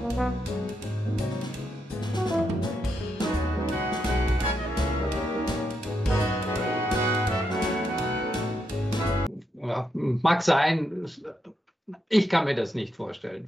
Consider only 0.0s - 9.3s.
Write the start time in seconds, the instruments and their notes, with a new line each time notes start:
0.01 trombone A#3
0.10 upright bass B1, steel-string acoustic guitar B2 F#3 G#3 D#4, ride
0.17 trombone B3
0.45 upright bass F#2, steel-string acoustic guitar B2 F#3 G#3 D#4, hi-hat pedal, ride
0.69 muted upright bass stroke, ride
0.81 steel-string acoustic guitar G#2 F#3 C4 D#4, upright bass G#2, ride
1.05 grand piano F#3 G#3 A#3 C4 D#4
1.17 steel-string acoustic guitar G#2 F#3 C4 D#4, upright bass C3, hi-hat pedal, ride
1.30 snare
1.41 snare, ride
1.54 steel-string acoustic guitar C#3 G#3 B3, upright bass C#3, ride
1.58 steel-string acoustic guitar E4
1.89 upright bass G#2, steel-string acoustic guitar C#3 G#3 B3 E4, hi-hat pedal
2.01 snare
2.13 trombone F#4, snare
2.25 steel-string acoustic guitar F#2 E3 A#3 C#4, upright bass F#2, snare
2.31 trombone E4
2.38 floor tom
2.49 grand piano F#3 G#3 A#3 C#4 E4, floor tom
2.61 steel-string acoustic guitar F#2 E3 A#3 C#4, upright bass A#2, snare, hi-hat pedal
2.84 kick, crash
2.97 upright bass F#2, steel-string acoustic guitar B2 F#3 G#3 D#4
3.20 trombone section F#3 G#3 D#4, grand piano F#3 G#3 B3 C#4 D#4, trumpet section B3 F#4 G#4 D#5, muted upright bass stroke, snare, ride
3.33 upright bass D#2, steel-string acoustic guitar B2 F#3 G#3 D#4, hi-hat pedal
3.55 grand piano F#3 G#3 B3 C#4 D#4, trombone section F#3 G#3 D#4, trumpet section B3 F#4 G#4 D#5
3.68 upright bass C#2, steel-string acoustic guitar B2 F#3 G#3, trombone section G#3 D#4 F#4, trumpet section D#4 G#4 B4 F#5, ride
3.72 steel-string acoustic guitar D#4
3.92 muted upright bass stroke, snare
4.04 upright bass B1, steel-string acoustic guitar B2 F#3 G#3, trombone section G#3 D#4 F#4, trumpet section D#4 G#4 B4 F#5, snare, hi-hat pedal, ride
4.08 steel-string acoustic guitar D#4
4.27 kick, ride
4.39 upright bass A#1, steel-string acoustic guitar A#2 E3, trombone section C#3 E3 G#3, ride
4.43 steel-string acoustic guitar G#3 C#4, trumpet section E4 A#4 C#5 G#5
4.57 trumpet section D#5
4.64 trombone section G#3 C#4 E4, trumpet section C#4 G#4 A#4 E5
4.77 upright bass C#2, steel-string acoustic guitar A#2 E3 G#3 C#4, snare, hi-hat pedal, ride
4.99 trombone section G3 A#3 C#4 D#4 A#4, trumpet section C#4 G4 A#4 D#5
5.12 upright bass D#2, steel-string acoustic guitar D#3 A#3 C#4, ride
5.16 steel-string acoustic guitar G4
5.34 grand piano G3 A#3 C#4 D#4 A#4
5.47 upright bass A#2, steel-string acoustic guitar D#3 A#3 C#4 G4, snare, hi-hat pedal, ride
5.70 ride
5.83 steel-string acoustic guitar G#2 F#3 B3 D#4, upright bass G#2, trombone section F#3 B3 D#4 G#4, ride
6.06 trombone section F#3 B3 D#4, grand piano G#3 B3 D#4 F#4 A#4, trumpet section B3, kick, crash
6.10 trumpet section F#4 G#4 D#5
6.19 upright bass F#2, steel-string acoustic guitar G#2 F#3 B3 D#4, hi-hat pedal
6.42 trombone section F#3 B3 D#4 G#4 B4, trumpet section B3 F#4 G#4 D#5, ride
6.55 steel-string acoustic guitar G#2 F#3 B3 D#4, upright bass A#2, trombone section G#3 D#4 F#4, trumpet section D#4 G#4 B4 F#5, ride
6.89 steel-string acoustic guitar G#2 F#3 B3, upright bass G#2, trombone section B3 D#4 F#4, snare, hi-hat pedal, ride
6.93 trumpet section D#4 G#4 B4 F#5, steel-string acoustic guitar D#4
7.14 ride
7.26 upright bass F#2, steel-string acoustic guitar F#2 E3 A3 C#4, trombone section A3 C#4 E4, trumpet section C#4 F#4 A4 E5, ride
7.41 trumpet section F5
7.49 trombone section F#3 A3 C#4 E4 F#4 A4, trumpet section E4 A4 C#5 F#5, snare
7.62 upright bass E2, steel-string acoustic guitar F#2 E3 A3 C#4, snare, hi-hat pedal, ride
7.85 trombone section A3 D#4 F#4, trumpet section D#4 A4 B4 F#5, ride
7.98 upright bass B1, steel-string acoustic guitar B2 A3 D#4, ride
8.02 steel-string acoustic guitar F#4
8.20 grand piano B3 C#4 D#4 F#4 A4, muted upright bass stroke
8.34 upright bass A1, steel-string acoustic guitar B2 A3 D#4 F#4, snare, hi-hat pedal, ride
8.58 muted upright bass stroke
8.69 upright bass G#1, steel-string acoustic guitar E3 G#3 C#4 F#4, ride
8.92 trombone section B3 C#4 E4, snare, ride
8.99 trumpet section C#4 G#4 B4 E5
9.05 upright bass F#1, steel-string acoustic guitar E3 G#3 C#4 F#4, hi-hat pedal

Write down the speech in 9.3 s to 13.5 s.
ja, mag sein, ich kann mir das nicht vorstellen.